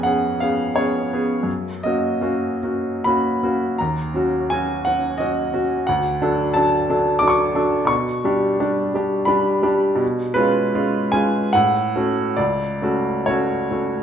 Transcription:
Already playing: F2 B3 C#4 G#4 G#5
0.03 B3 C#4 G#4 F#5
0.40 B3 C#4 G#4 F5
0.76 B3 C#4 G#4 C#5
1.13 B3 C#4 G#4
1.43 F#2
1.83 A#3 C#4 F#4 D#5
2.21 A#3 C#4 F#4
2.63 A#3 C#4 F#4
3.04 A#3 C#4 F#4 B5
3.43 A#3 C#4 F#4
3.78 D#2 A#5
4.14 F#3 C#4 F#4
4.50 F#3 C#4 F#4 G#5
4.85 F#3 C#4 F#4 F#5
5.18 F#3 C#4 F#4 D#5
5.54 F#3 C#4 F#4
5.87 D2 F#5
6.22 F#3 D4 A4
6.54 F#3 D4 A4 A5
6.90 F#3 D4 A4
7.19 F#3 D4 A4 D6
7.28 C#6 D6
7.55 F#3 D4 A4
7.85 B2 C#6
8.24 G3 D4 G4
8.60 G3 D4 G4
8.94 G3 D4 G4
9.25 G3 D4 G4 B5
9.63 G3 D4 G4
9.95 B2
10.34 G#3 C#4 F4 B4
10.75 G#3 C#4 F4
11.12 G#3 C#4 F4 G#5
11.53 A2 F#5
11.96 A3 C#4 F#4
12.37 C#2 D5
12.82 A3 C#4 F#4
13.26 A3 C#4 F#4 C#5
13.71 A3 C#4 F#4

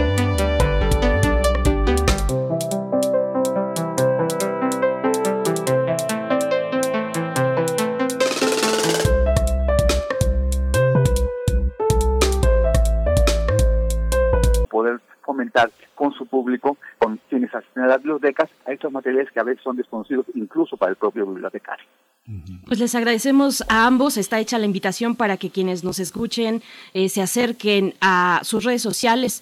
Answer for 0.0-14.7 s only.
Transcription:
Already playing: B2 G3 D4 B4 D5
0.07 G2
0.18 B3, closed hi-hat
0.33 D2
0.38 G3, closed hi-hat
0.60 G1 D3 B4, kick, closed hi-hat
0.81 G1 G3 A4
0.92 G1, kick, closed hi-hat
1.02 B3 D5
1.13 G2
1.23 B1 D4, kick, closed hi-hat
1.44 D5, closed hi-hat
1.55 cross-stick
1.65 G1 D4 G4, kick, closed hi-hat
1.87 D2 B3 G4
1.97 closed hi-hat
2.08 G1 G3, kick, cross-stick, snare
2.18 closed hi-hat
2.29 C3 G3 E4 C5, closed hi-hat
2.50 E3 E5
2.61 closed hi-hat
2.71 G3, closed hi-hat
2.92 C4 D5
3.03 closed hi-hat
3.13 C5
3.35 C4 C5
3.45 closed hi-hat
3.56 G3
3.76 E3, closed hi-hat
3.98 C3 C5, closed hi-hat
4.19 E3 B4
4.30 closed hi-hat
4.40 G3, closed hi-hat
4.61 C4
4.72 closed hi-hat
4.82 C5
5.04 C4 A4
5.14 closed hi-hat
5.25 G3, closed hi-hat
5.45 E3 G4, closed hi-hat
5.56 closed hi-hat
5.67 A2 C3 E3 C4 C5, closed hi-hat
5.87 E3 E5
5.99 closed hi-hat
6.09 A3, closed hi-hat
6.30 C4 D5
6.41 closed hi-hat
6.51 C5
6.72 C4 C5
6.83 closed hi-hat
6.94 A3
7.14 E3, closed hi-hat
7.36 C3 C5, closed hi-hat
7.57 E3 B4
7.68 closed hi-hat
7.78 A3, closed hi-hat
7.99 C4
8.10 closed hi-hat
8.20 C5, snare
8.26 snare
8.31 snare
8.36 snare
8.42 C4 A4, snare
8.47 snare
8.52 snare, closed hi-hat
8.57 snare
8.62 A3 A4, snare, closed hi-hat
8.68 snare
8.73 snare
8.78 snare
8.83 E3, snare, closed hi-hat
8.89 snare
8.94 snare, closed hi-hat
9.00 snare
9.05 C2 C5, kick, closed hi-hat
9.26 E5
9.37 C2, kick, cross-stick, closed hi-hat
9.47 closed hi-hat
9.68 D5
9.79 C2, kick, closed hi-hat
9.89 snare
10.10 C5, cross-stick
10.21 C2, kick, closed hi-hat
10.52 closed hi-hat
10.74 C3 C5, closed hi-hat
10.95 C3 B4
11.06 C2, kick, closed hi-hat
11.16 closed hi-hat
11.48 C2, kick, closed hi-hat
11.80 A4
11.90 C2, kick, closed hi-hat
12.01 closed hi-hat
12.21 G4, snare, closed hi-hat
12.32 closed hi-hat
12.43 A1 C5, kick, closed hi-hat
12.64 E5
12.75 A1, kick, cross-stick, closed hi-hat
12.85 closed hi-hat
13.06 E2 D5
13.17 A1, kick, closed hi-hat
13.27 snare
13.48 A2 C5, cross-stick
13.59 A1, kick, closed hi-hat
13.90 closed hi-hat
14.12 B1 C5, closed hi-hat
14.22 A1
14.33 A1 B4
14.44 A1, kick, closed hi-hat
14.54 closed hi-hat

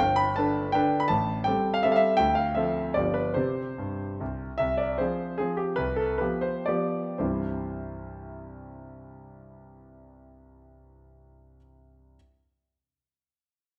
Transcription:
Already playing: G5
0.00 G1
0.16 B5
0.36 D3 D4 B4 A5
0.72 D3 D4 B4 G5
1.00 B5
1.08 A1 A5
1.44 G3 C4 A4 G5
1.74 F5
1.83 G3 C4 A4 E5
1.92 F5
1.96 E5
2.17 D2 G5
2.35 F5
2.55 F3 C4 A4 E5
2.94 G1 F3 B3 G4 D5
3.14 B4
3.34 C3 C4 G4 C5
3.78 G2
4.20 C2
4.58 C2 E5
4.77 D5
4.98 F3 C4 G#4 C5
5.38 F3 C4 G#4
5.57 G4
5.76 C2 B4
5.96 A4
6.18 F3 B3 G4 B4
6.41 C5
6.66 F3 B3 G4 D5
7.18 C2 G2 E3 G3 C4 E4 C5

